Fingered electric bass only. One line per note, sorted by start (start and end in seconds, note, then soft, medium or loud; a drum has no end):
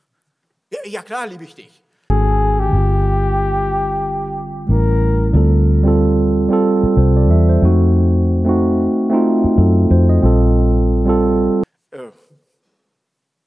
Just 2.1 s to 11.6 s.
2.10 2.69 G#1 medium
2.73 4.64 G1 medium
4.69 5.30 A1 medium
5.34 6.46 D2 loud
6.83 muted fingered electric bass stroke soft
6.97 7.30 C2 medium
7.30 7.56 E2 medium
7.62 8.86 F2 loud
9.44 muted fingered electric bass stroke soft
9.58 9.85 F#2 medium
9.90 10.17 F2 medium
10.23 11.47 A#1 medium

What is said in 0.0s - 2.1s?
Ja, ja, klar liebe ich dich.